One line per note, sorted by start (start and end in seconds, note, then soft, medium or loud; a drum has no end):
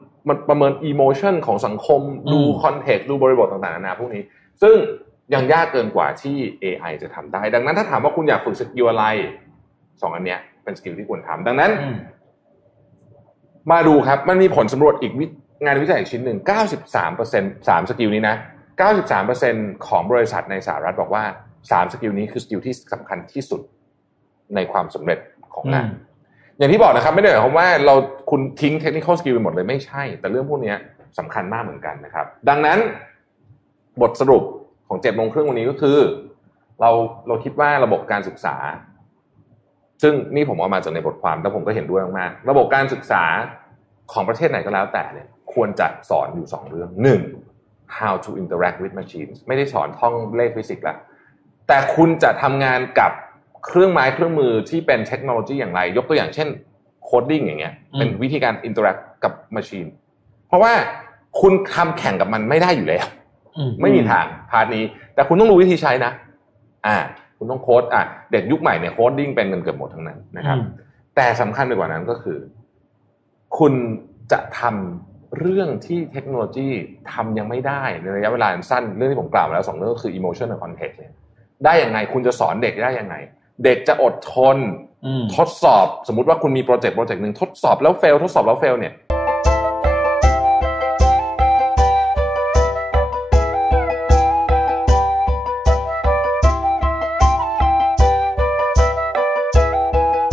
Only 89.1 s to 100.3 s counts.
89.10 89.25 E4 medium
89.10 89.26 C5 medium
89.10 89.47 D5 medium
89.10 89.25 E5 soft
89.10 89.26 A5 medium
89.27 89.44 E4 soft
89.27 89.45 C5 soft
89.27 89.45 A5 medium
89.44 89.84 E4 medium
89.44 89.84 A4 medium
89.44 89.84 C5 medium
89.44 89.62 E5 medium
89.44 89.83 E5 medium
89.44 89.84 A5 medium
89.44 bombo low medium
89.44 shaker medium
89.63 89.69 E5 medium
89.82 90.04 E4 medium
89.82 90.04 C5 medium
89.82 90.23 D5 medium
89.82 90.03 E5 medium
89.82 bombo rim soft
89.82 bombo low medium
89.86 90.03 A5 medium
90.04 90.22 E4 soft
90.04 90.22 C5 medium
90.04 90.23 A5 soft
90.22 90.60 E4 medium
90.22 90.61 G4 medium
90.22 90.61 C5 medium
90.22 90.41 E5 medium
90.22 90.60 E5 medium
90.22 90.61 G5 medium
90.22 bombo low medium
90.22 shaker loud
90.42 90.62 G5 medium
90.61 90.81 E4 medium
90.61 90.80 C5 medium
90.61 90.81 E5 medium
90.61 91.00 E5 medium
90.61 90.65 F5 medium
90.61 90.79 G5 medium
90.61 bombo low soft
90.81 90.99 E4 soft
90.81 90.99 C5 medium
90.81 91.00 G5 soft
90.99 91.38 E4 medium
90.99 91.39 G4 medium
90.99 91.39 C5 medium
90.99 91.37 E5 medium
90.99 91.20 G5 loud
90.99 91.39 G5 medium
90.99 bombo low medium
90.99 shaker medium
91.19 91.36 A5 medium
91.37 91.58 E4 medium
91.37 91.58 C5 medium
91.37 91.58 E5 medium
91.37 91.74 G5 loud
91.37 91.58 G5 medium
91.37 bombo rim soft
91.37 bombo low soft
91.59 91.77 E4 soft
91.59 91.77 C5 soft
91.59 91.76 G5 medium
91.76 92.16 G4 medium
91.76 92.16 B4 medium
91.76 92.16 D5 medium
91.76 92.13 G5 loud
91.76 92.15 G5 medium
91.76 92.16 B5 medium
91.76 bombo low medium
91.76 shaker loud
92.15 92.35 B4 medium
92.15 92.55 D5 medium
92.15 92.35 D5 medium
92.15 92.36 G5 medium
92.15 92.34 B5 medium
92.15 bombo low soft
92.36 92.54 B4 soft
92.36 92.54 D5 medium
92.36 92.54 B5 medium
92.54 92.94 G4 medium
92.54 92.92 B4 medium
92.54 92.93 D5 medium
92.54 92.73 E5 loud
92.54 92.91 G5 medium
92.54 92.93 B5 medium
92.54 bombo low medium
92.54 shaker medium
92.74 92.92 E5 medium
92.93 93.13 B4 medium
92.93 93.02 D5 medium
92.93 93.12 D5 medium
92.93 93.13 G5 medium
92.93 93.11 B5 medium
92.93 bombo rim medium
92.93 bombo low medium
93.12 93.31 B4 soft
93.12 93.32 D5 soft
93.12 93.32 B5 soft
93.32 93.70 E4 medium
93.32 93.71 G#4 medium
93.32 93.71 B4 medium
93.32 93.69 E5 medium
93.32 93.55 E5 medium
93.32 93.71 G#5 medium
93.32 bombo low medium
93.32 shaker medium
93.53 93.74 G5 medium
93.71 93.90 E4 medium
93.71 93.89 B4 medium
93.71 93.90 E5 medium
93.71 94.12 E5 medium
93.71 93.89 G#5 medium
93.71 bombo low medium
93.90 94.08 E4 soft
93.90 94.09 B4 medium
93.90 94.09 G#5 medium
94.09 94.48 E4 medium
94.09 94.48 G#4 medium
94.09 94.48 B4 medium
94.09 94.47 E5 medium
94.09 94.32 G5 loud
94.09 94.48 G#5 medium
94.09 bombo low medium
94.09 shaker medium
94.30 94.49 G#5 medium
94.48 94.68 E4 medium
94.48 94.68 B4 medium
94.48 94.68 E5 medium
94.48 94.85 G5 medium
94.48 94.66 G#5 medium
94.48 bombo rim medium
94.48 bombo low medium
94.68 94.88 E4 soft
94.68 94.87 B4 soft
94.68 94.87 G#5 medium
94.87 95.26 G4 medium
94.87 95.26 B4 medium
94.87 95.27 D5 medium
94.87 95.26 G5 medium
94.87 95.24 G5 medium
94.87 95.27 B5 medium
94.87 bombo low medium
94.87 shaker medium
95.27 95.46 B4 medium
95.27 95.45 D5 medium
95.27 95.46 G5 medium
95.27 95.45 B5 medium
95.27 bombo low medium
95.46 95.65 B4 soft
95.46 95.66 D5 soft
95.46 95.65 B5 medium
95.66 96.04 G4 medium
95.66 96.03 B4 medium
95.66 96.03 D5 medium
95.66 95.72 E5 loud
95.66 96.02 G5 medium
95.66 96.04 B5 medium
95.66 bombo low medium
95.66 shaker medium
95.86 96.03 E5 medium
96.04 96.24 B4 medium
96.04 96.24 D5 medium
96.04 96.40 D5 medium
96.04 96.23 G5 medium
96.04 96.22 B5 medium
96.04 bombo rim soft
96.04 bombo low medium
96.24 96.43 B4 soft
96.24 96.43 D5 soft
96.24 96.43 B5 medium
96.43 96.81 E4 medium
96.43 96.82 G4 medium
96.43 96.49 E5 loud
96.43 96.81 E5 medium
96.43 96.80 G5 medium
96.43 96.81 C6 medium
96.43 bombo low medium
96.43 shaker medium
96.62 96.82 G5 medium
96.81 97.01 E4 medium
96.81 97.21 E5 medium
96.81 97.01 E5 medium
96.81 97.01 G5 medium
96.81 97.00 C6 medium
96.81 bombo low soft
97.01 97.20 E4 soft
97.01 97.20 E5 soft
97.01 97.20 C6 medium
97.20 97.59 E4 medium
97.20 97.59 G4 medium
97.20 97.59 E5 medium
97.20 97.37 G5 loud
97.20 97.59 G5 medium
97.20 97.60 C6 medium
97.20 bombo low medium
97.20 shaker medium
97.38 97.43 B5 medium
97.42 97.60 A5 loud
97.58 97.79 E4 medium
97.58 97.79 E5 medium
97.58 97.79 G5 medium
97.58 97.97 G5 medium
97.58 97.63 G#5 medium
97.58 97.79 C6 medium
97.58 bombo rim medium
97.58 bombo low medium
97.80 97.99 E4 soft
97.80 97.99 E5 soft
97.80 97.99 C6 soft
97.98 98.37 G4 medium
97.98 98.37 B4 medium
97.98 98.38 D5 medium
97.98 98.34 G5 loud
97.98 98.37 G5 medium
97.98 98.38 B5 medium
97.98 bombo low medium
97.98 shaker loud
98.37 98.57 B4 medium
98.37 98.73 D5 medium
98.37 98.57 D5 medium
98.37 98.57 G5 medium
98.37 98.58 B5 medium
98.37 bombo low soft
98.59 98.77 B4 soft
98.59 98.77 D5 medium
98.59 98.77 B5 medium
98.76 99.15 G4 medium
98.76 99.15 B4 medium
98.76 99.16 D5 medium
98.76 98.94 E5 loud
98.76 99.15 G5 medium
98.76 99.16 B5 medium
98.76 bombo low medium
98.76 shaker medium
98.95 99.13 E5 medium
99.14 99.35 B4 medium
99.14 99.50 D5 medium
99.14 99.35 D5 medium
99.14 99.34 G5 medium
99.14 99.34 B5 medium
99.14 bombo rim medium
99.36 99.54 B4 soft
99.36 99.54 D5 medium
99.36 99.54 B5 medium
99.53 99.92 E4 medium
99.53 99.93 G#4 medium
99.53 99.93 B4 medium
99.53 99.92 E5 medium
99.53 99.58 F5 medium
99.53 99.93 G#5 medium
99.53 bombo low medium
99.53 shaker medium
99.57 99.74 E5 loud
99.73 99.92 G5 medium
99.93 100.12 E4 medium
99.93 100.12 B4 medium
99.93 100.12 E5 medium
99.93 100.28 G#5 medium
99.93 100.12 G#5 medium
99.93 bombo low medium
100.13 100.31 E4 soft
100.13 100.31 B4 medium
100.13 100.31 G#5 medium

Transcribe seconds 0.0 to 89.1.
มันประเมิน emotion ของสังคม ดู context ดูบริบทต่างๆนานาพวกนี้ ซึ่ง ยังยากเกินกว่าที่ AI จะทำได้ ดังนั้นถ้าถามว่าคุณอยากฝึก skill อะไร สองอันเนี้ยเป็น skill ที่ควรทำดังนั้นอืม มาดูครับ มันมีผลสำรวจอีกวิงานวิจัยอีกชิ้นหนึ่ง 93เปอร์เซ็นต์สาม skill นี้นะ 93เปอร์เซ็นต์ของบริษัทในสหรัฐบอกว่า 3 skill นี้คือ skill ที่สำคัญที่สุด ในความสำเร็จของงานอย่างที่บอกนะครับไม่ได้หมายความว่าเรา คุณทิ้ง technical skill ไปหมดเลยไม่ใช่ แต่เรื่องพวกนี้สำคัญมากเหมือนกันนะครับ ดังนั้น บทสรุปของเจ็ดโมงครึ่งวันนี้ก็คือเราเราคิดว่าระบบการศึกษาซึ่งนี่ผมเอามาจากในบทความแล้วผมก็เห็นด้วยมากๆระบบการศึกษาของประเทศไหนก็แล้วแต่เนี่ยควรจะสอนอยู่สองเรื่องหนึ่ง how to interact with machines ไม่ได้สอนท่องเลขฟิสิกส์ละ แต่คุณจะทำงานกับเครื่องไม้เครื่องมือที่เป็นเทคโนโลยีอย่างไร ยกตัวอย่างเช่น coding อย่างเงี้ยอืมเป็นวิธีการ interact กับ machine เพราะว่าคุณทำแข่งกับมันไม่ได้อยู่แล้ว อืมไม่มีทาง part นี้ แต่คุณต้องรู้วิธีใช้นะ อ่า คุณต้องโค้ดอะเด็กยุคใหม่เนี่ย coding เป็นกันเกือบหมดทั้งนั้นนะครับอืม แต่สำคัญไปกว่านั้นก็คือคุณจะทำเรื่องที่เทคโนโลยี ทำยังไม่ได้ในระยะเวลาอันสั้นเรื่องที่ผมกล่าวมาแล้วสองเรื่องก็คือ emotion กับ context เนี่ย ได้ยังไง คุณจะสอนเด็กได้ยังไงเด็กจะอดทน อืมทดสอบสมมติว่าคุณมีโปรเจกต์โปรเจกต์หนึ่งทดสอบแล้ว fail ทดสอบแล้ว fail เนี่ย